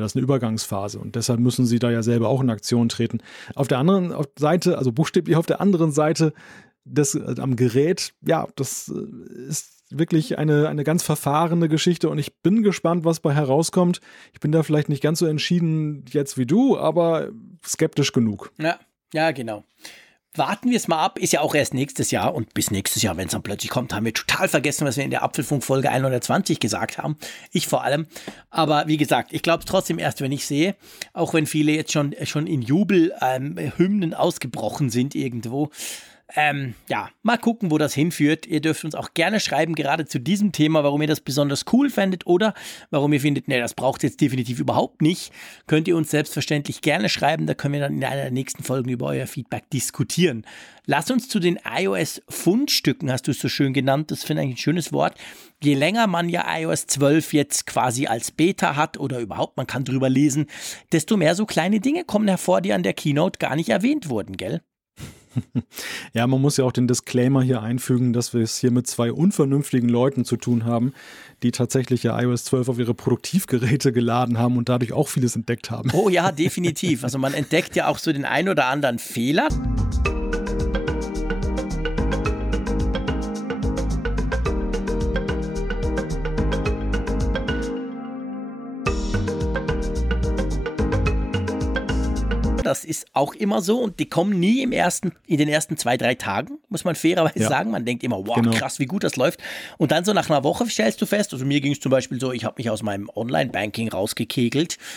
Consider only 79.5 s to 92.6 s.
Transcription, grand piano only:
80.05 G3 A#3 D#4 A#4
80.47 G3 A#3 D#4 A#4
80.87 G3 A#3 D#4 A#4
81.42 G3 A#3 D#4 A#4
81.98 G#3 C4 D#4 A#4
82.67 G#3 C4 D#4 A#4
83.08 G#3 C4 D#4 A#4
83.63 G#3 C4 D#4 A#4
84.45 G3 A#3 D#4 A#4
84.87 G3 A#3 D#4 A#4
85.28 G3 A#3 D#4 A#4
85.83 G3 A#3 D#4 A#4
86.38 G#3 C4 D#4 A#4
87.07 G#3 C4 D#4 A#4
87.48 G#3 C4 D#4 A#4
88.85 G3 A#3 D#4 A#4
89.27 G3 A#3 D#4 A#4
89.68 G3 A#3 D#4 A#4
90.23 G3 A#3 D#4 A#4
90.78 G#3 C4 D#4 A#4
91.48 G#3 C4 D#4 A#4
91.88 G#3 C4 D#4 A#4
92.43 G#3 C4 D#4 A#4

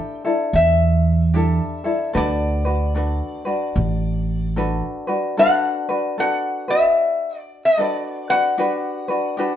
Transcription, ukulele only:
Already playing: D4 E4 G4 A4
0.25 D4 E4 A4
1.34 D4 E4 G4 A4
1.84 D4 E4 A4
2.13 D4 F#4 A4 B4
2.65 D4 F#4 B4
2.94 D4 F#4 A4 B4
3.45 D4 F#4 B4
4.56 D4 F#4 A4 B4
5.07 D4 F#4 B4
5.37 D4 F#4 A4 B4
5.89 D4 F#4 B4
6.18 D4 F#4 A4 B4
6.68 D4 F#4 B4
7.78 D4 F#4 A4 B4
8.30 D4 F#4 B4
8.58 D4 F#4 G4 B4
9.08 D4 F#4 B4
9.37 D4 F#4 G4 B4

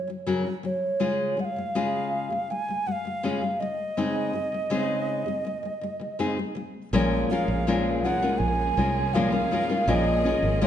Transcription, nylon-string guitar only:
0.07 C#3 F#3
0.26 C#3 F#3 C#4 F#4 A#4
0.44 C#3 F#3
0.63 C#3 F#3
1.00 C#3 G#3 C#4 F4 G#4
1.37 C#3 G#3
1.56 C#3 G#3
1.75 C#3 G#3 C#4 F4 G#4
2.30 C#3 G#3
2.50 C#3 G#3
2.68 C#3 G#3
2.86 C#3 G#3
3.05 C#3 G#3
3.23 C#3 G#3 C#4 F4 G#4
3.41 C#3 G#3
3.60 C#3 G#3
3.97 C#3 G#3 C4 D#4 G#4
4.33 C#3 G#3
4.52 C#3 G#3
4.70 C#3 G#3 C4 D#4 G#4
5.26 C#3 G#3
5.45 C#3 G#3
5.63 C#3 G#3
5.81 C#3 G#3
6.00 C#3 G#3
6.19 C#3 G#3 C4 D#4 G#4
6.37 C#3 G#3
6.55 C#3 G#3
6.93 A#2 F3 G#3 C#4 F4 A#4
7.31 G#3 C#4 F4 A#4
7.67 A#2 F3 G#3 C#4 F4 A#4
8.04 G#3 C#4 F4 A#4
8.22 G#3 C#4 F4 A#4
8.77 G#3 C#4 F4 A#4
9.14 A#2 F3 G#3 C#4 F4 A#4
9.32 G#3 C#4 F4 A#4
9.51 G#3 C#4 F4 A#4
9.69 G#3 C#4 F4 A#4
9.88 A#2 F3 G#3 C#4 F4 A#4
10.24 G#3 C#4 F4 A#4
10.61 A#2 F3 G#3 C#4 F4 A#4

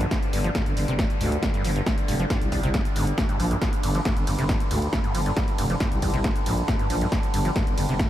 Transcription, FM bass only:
0.33 G1
0.66 G1
0.77 G1
0.88 G1
1.21 D2
1.64 G1
2.08 F1
2.41 C2
2.52 C2
2.63 C2
2.96 G1
3.40 A#1
3.83 G1
4.17 G1
4.27 G1
4.38 G1
4.71 D2
5.15 G1
5.59 F1
5.92 C2
6.02 C2
6.14 C2
6.46 A#1
6.90 A#1
7.34 G1
7.67 G1
7.78 G1
7.89 G1

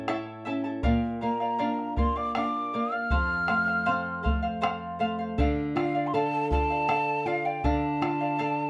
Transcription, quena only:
1.22 A#5
1.98 C6
2.16 D6
2.36 D6
2.93 F6
5.76 F5
6.07 C6
6.14 A5
6.51 A5
7.26 F5
7.45 G5
7.64 A5

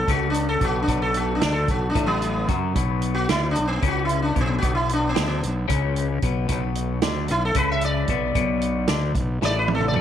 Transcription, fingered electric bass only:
0.08 C#2
0.61 B1
0.88 B1
1.44 D2
1.68 B1
1.95 A1
2.49 F#2
2.75 B1
3.30 D2
3.57 B1
3.82 C#2
4.36 B1
4.63 B1
5.16 D2
5.43 B1
5.70 C#2
6.23 B1
6.50 B1
7.03 D2
7.31 B1
7.55 C#2
8.09 B1
8.35 B1
8.89 D2
9.15 B1
9.42 A1
9.96 F#2

